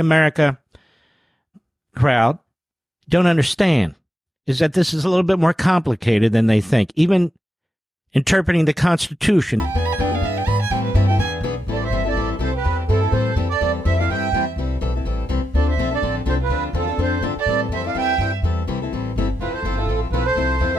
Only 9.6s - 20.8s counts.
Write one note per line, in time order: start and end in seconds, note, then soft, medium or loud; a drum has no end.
9.60 9.74 D2 loud
9.67 9.79 G5 medium
9.74 9.98 E2 medium
9.74 9.93 E3 medium
9.74 9.93 B3 medium
9.74 9.93 D4 medium
9.74 9.93 G#4 medium
9.74 9.87 G#5 medium
9.85 9.93 B5 loud
9.92 10.02 G#5 medium
9.98 10.21 F2 loud
9.98 10.09 E3 medium
9.98 10.10 B3 medium
9.98 10.10 D4 loud
9.98 10.10 G#4 loud
9.98 10.16 G5 medium
10.11 10.22 B3 medium
10.11 10.22 D4 medium
10.11 10.22 G#4 medium
10.11 10.26 F5 loud
10.21 10.46 G2 loud
10.21 10.41 E3 medium
10.21 10.41 B3 medium
10.21 10.41 D4 medium
10.21 10.41 G#4 medium
10.21 10.39 E5 medium
10.37 10.48 G5 medium
10.47 10.70 G#2 loud
10.47 10.57 E3 medium
10.47 10.57 B3 medium
10.47 10.58 D4 loud
10.47 10.58 G#4 loud
10.47 10.61 B5 loud
10.62 10.72 G#5 medium
10.70 10.94 A2 medium
10.70 10.89 E3 medium
10.70 10.89 G3 medium
10.70 10.89 C4 medium
10.70 10.89 E4 medium
10.70 10.90 A4 medium
10.70 10.83 G5 medium
10.84 10.96 B4 medium
10.94 11.17 G2 loud
10.94 11.05 E3 loud
10.94 11.06 G3 medium
10.94 11.05 C4 loud
10.94 11.06 E4 loud
10.94 11.06 A4 loud
10.94 11.07 E5 medium
11.08 11.19 C4 medium
11.08 11.19 E4 medium
11.08 11.19 A4 medium
11.08 11.18 G5 medium
11.17 11.40 E2 loud
11.17 11.37 E3 medium
11.17 11.37 B3 medium
11.17 11.37 D4 medium
11.17 11.37 G#4 medium
11.17 11.27 G#5 loud
11.41 11.65 B1 loud
11.41 11.54 E3 loud
11.41 11.54 B3 loud
11.41 11.54 D4 loud
11.41 11.54 G#4 loud
11.67 11.90 A1 medium
11.67 11.86 E3 medium
11.67 11.86 G3 medium
11.67 11.86 C4 medium
11.67 11.86 E4 medium
11.67 11.86 A4 medium
11.71 11.82 A4 medium
11.71 11.84 D5 medium
11.84 12.05 C5 medium
11.84 12.08 E5 medium
11.90 12.14 G1 medium
11.90 12.02 E3 medium
11.90 12.02 G3 medium
11.90 12.02 C4 medium
11.90 12.02 E4 medium
11.90 12.03 A4 medium
12.05 12.16 C4 soft
12.05 12.16 E4 medium
12.05 12.15 A4 medium
12.05 12.29 A4 medium
12.05 12.29 D5 medium
12.14 12.38 A1 medium
12.14 12.34 E3 medium
12.14 12.34 G3 medium
12.14 12.34 C4 medium
12.14 12.34 E4 medium
12.14 12.34 A4 medium
12.39 12.63 C2 medium
12.39 12.50 E3 medium
12.39 12.50 G3 medium
12.39 12.50 C4 medium
12.39 12.50 E4 medium
12.39 12.50 A4 medium
12.39 12.54 A4 medium
12.39 12.54 C5 medium
12.56 12.77 G4 medium
12.56 12.78 B4 medium
12.64 12.88 E2 medium
12.64 12.82 E3 medium
12.64 12.82 G3 medium
12.64 12.82 C4 medium
12.64 12.82 E4 medium
12.64 12.83 A4 medium
12.89 13.11 G2 medium
12.89 12.99 E3 medium
12.89 12.99 G3 medium
12.89 12.99 C4 medium
12.89 13.11 E4 medium
12.89 12.99 E4 medium
12.89 13.14 A4 medium
12.89 12.99 A4 medium
13.02 13.12 C4 soft
13.02 13.12 E4 medium
13.02 13.12 A4 medium
13.12 13.35 A2 medium
13.12 13.30 E3 medium
13.12 13.30 G3 medium
13.12 13.30 C4 medium
13.12 13.30 E4 medium
13.12 13.35 A4 medium
13.12 13.31 A4 medium
13.12 13.35 C5 medium
13.35 13.59 F2 medium
13.35 13.46 E3 medium
13.35 13.46 G3 medium
13.35 13.47 C4 medium
13.35 13.47 E4 medium
13.35 13.47 A4 medium
13.50 13.73 A4 medium
13.50 13.72 D5 loud
13.61 13.84 E2 medium
13.61 13.79 E3 medium
13.61 13.79 G3 medium
13.61 13.79 C4 medium
13.61 13.79 E4 medium
13.61 13.79 A4 medium
13.84 14.08 F2 loud
13.84 13.95 E3 medium
13.84 13.95 G3 medium
13.84 13.95 C4 medium
13.84 13.95 E4 medium
13.84 13.95 A4 medium
13.84 13.97 C5 medium
13.84 13.99 E5 loud
13.98 14.09 C4 medium
13.98 14.09 E4 medium
13.98 14.09 A4 medium
13.98 14.08 D5 medium
13.98 14.10 F5 medium
14.09 14.31 G2 medium
14.09 14.27 E3 medium
14.09 14.27 G3 medium
14.09 14.27 C4 medium
14.09 14.27 E4 medium
14.09 14.28 A4 medium
14.09 14.45 E5 medium
14.09 14.45 G5 loud
14.32 14.56 E2 medium
14.32 14.44 E3 medium
14.32 14.44 G3 medium
14.32 14.44 C4 medium
14.32 14.44 E4 medium
14.32 14.44 A4 medium
14.56 14.80 C2 medium
14.56 14.75 E3 medium
14.56 14.76 G3 medium
14.56 14.75 C4 medium
14.56 14.76 E4 medium
14.56 14.76 A4 medium
14.81 15.05 B1 medium
14.81 14.91 E3 medium
14.81 14.91 G3 medium
14.81 14.91 C4 medium
14.81 14.92 E4 medium
14.81 14.92 A4 medium
14.96 15.05 C4 medium
14.96 15.05 E4 medium
14.96 15.05 A4 medium
15.05 15.29 A1 medium
15.05 15.23 E3 medium
15.05 15.23 G3 medium
15.05 15.23 C4 medium
15.05 15.24 E4 medium
15.05 15.24 A4 medium
15.29 15.42 C2 medium
15.29 15.39 E3 medium
15.29 15.39 G3 medium
15.29 15.40 C4 medium
15.29 15.40 E4 medium
15.29 15.40 A4 medium
15.44 muted upright bass stroke soft
15.53 15.77 D2 medium
15.53 15.72 D3 medium
15.53 15.72 F3 medium
15.53 15.72 C4 medium
15.53 15.72 D4 medium
15.53 15.72 A4 medium
15.53 15.67 A4 medium
15.53 15.67 D5 medium
15.70 15.91 C5 medium
15.70 15.93 E5 medium
15.77 16.01 B1 medium
15.77 15.88 D3 medium
15.77 15.88 F3 medium
15.77 15.89 C4 medium
15.77 15.89 D4 medium
15.77 15.89 A4 medium
15.91 16.02 C4 soft
15.91 16.02 D4 soft
15.91 16.01 A4 medium
15.91 16.15 A4 medium
15.91 16.15 D5 medium
16.02 16.25 A1 medium
16.02 16.20 D3 medium
16.02 16.20 F3 medium
16.02 16.20 C4 medium
16.02 16.20 D4 medium
16.02 16.21 A4 medium
16.26 16.48 C2 medium
16.26 16.36 D3 medium
16.26 16.36 F3 medium
16.26 16.36 C4 medium
16.26 16.36 D4 medium
16.26 16.37 A4 loud
16.26 16.35 A4 medium
16.26 16.34 C5 medium
16.42 16.63 F4 medium
16.42 16.64 B4 medium
16.49 16.73 D2 medium
16.49 16.68 D3 medium
16.49 16.68 F3 medium
16.49 16.68 C4 medium
16.49 16.69 D4 medium
16.49 16.69 A4 medium
16.73 16.97 E2 loud
16.73 16.84 D3 medium
16.73 16.85 F3 medium
16.73 16.85 C4 medium
16.73 16.85 D4 medium
16.73 16.85 A4 medium
16.78 16.99 F4 medium
16.78 17.01 A4 medium
16.87 16.98 C4 soft
16.87 16.98 D4 medium
16.87 16.98 A4 medium
16.98 17.20 F2 medium
16.98 17.16 D3 medium
16.98 17.17 F3 medium
16.98 17.17 C4 medium
16.98 17.17 D4 medium
16.98 17.17 A4 medium
16.98 17.21 A4 medium
17.02 17.23 C5 medium
17.21 17.34 G2 medium
17.21 17.33 D3 loud
17.21 17.33 F3 medium
17.21 17.33 C4 medium
17.21 17.33 D4 loud
17.21 17.33 A4 loud
17.36 17.60 A4 medium
17.36 muted upright bass stroke soft
17.40 17.61 D5 loud
17.46 17.68 A2 medium
17.46 17.65 E3 medium
17.46 17.65 G3 medium
17.46 17.66 C4 medium
17.46 17.66 E4 medium
17.46 17.66 A4 medium
17.69 17.93 F2 medium
17.69 17.81 E3 medium
17.69 17.82 G3 medium
17.69 17.82 C4 medium
17.69 17.82 E4 medium
17.73 17.82 A4 medium
17.73 17.85 C5 medium
17.73 17.85 E5 loud
17.84 17.94 C4 medium
17.84 17.95 E4 medium
17.84 17.95 A4 medium
17.84 17.95 D5 medium
17.84 17.97 F5 medium
17.95 18.18 E2 medium
17.95 18.13 E3 medium
17.95 18.13 G3 medium
17.95 18.13 C4 medium
17.95 18.14 E4 medium
17.95 18.13 A4 medium
17.95 18.31 E5 medium
17.95 18.32 G5 loud
18.18 18.42 G2 medium
18.18 18.30 E3 medium
18.18 18.30 G3 medium
18.18 18.30 C4 medium
18.18 18.30 E4 medium
18.18 18.30 A4 medium
18.42 18.66 E2 medium
18.42 18.61 E3 medium
18.42 18.62 G3 medium
18.42 18.62 C4 medium
18.42 18.62 E4 medium
18.42 18.62 A4 medium
18.67 18.91 C2 medium
18.67 18.78 E3 medium
18.67 18.78 G3 medium
18.67 18.78 C4 medium
18.67 18.78 E4 loud
18.67 18.78 A4 medium
18.82 18.92 C4 medium
18.82 18.92 E4 medium
18.82 18.92 A4 medium
18.92 19.15 A1 medium
18.92 19.10 E3 medium
18.92 19.10 G3 medium
18.92 19.10 C4 medium
18.92 19.11 E4 medium
18.92 19.11 A4 medium
19.16 19.39 G1 medium
19.16 19.27 E3 medium
19.16 19.27 G3 medium
19.16 19.27 C4 medium
19.16 19.27 E4 medium
19.16 19.27 A4 medium
19.39 19.52 F1 medium
19.39 19.58 F3 medium
19.39 19.58 C4 medium
19.39 19.59 E4 medium
19.39 19.53 F4 medium
19.39 19.59 A4 medium
19.39 19.54 B4 medium
19.53 19.76 A4 medium
19.53 19.79 C5 medium
19.53 muted upright bass stroke soft
19.63 19.86 G1 medium
19.63 19.75 F3 medium
19.63 19.75 C4 medium
19.63 19.75 E4 medium
19.63 19.75 A4 medium
19.77 19.88 C4 medium
19.77 19.88 E4 medium
19.77 20.00 F4 medium
19.77 19.88 A4 medium
19.77 20.00 A4 medium
19.86 20.10 A1 medium
19.86 20.06 F3 medium
19.86 20.07 C4 medium
19.86 20.07 E4 medium
19.90 20.07 A4 medium
20.11 20.35 B1 medium
20.11 20.23 F3 medium
20.11 20.23 C4 medium
20.11 20.23 E4 medium
20.11 20.25 F4 medium
20.11 20.23 A4 medium
20.11 20.27 B4 medium
20.26 20.71 A4 medium
20.26 20.76 C5 loud
20.36 20.59 C2 medium
20.36 20.55 F3 medium
20.36 20.55 C4 medium
20.36 20.55 E4 medium
20.36 20.55 A4 medium
20.60 20.78 E2 loud
20.60 20.71 F3 medium
20.60 20.71 C4 medium
20.60 20.71 E4 medium
20.60 20.71 A4 medium
20.72 20.78 A4 medium
20.72 20.78 C5 medium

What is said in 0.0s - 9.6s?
America crowd don't understand is that this is a little bit more complicated than they think. Even interpreting the Constitution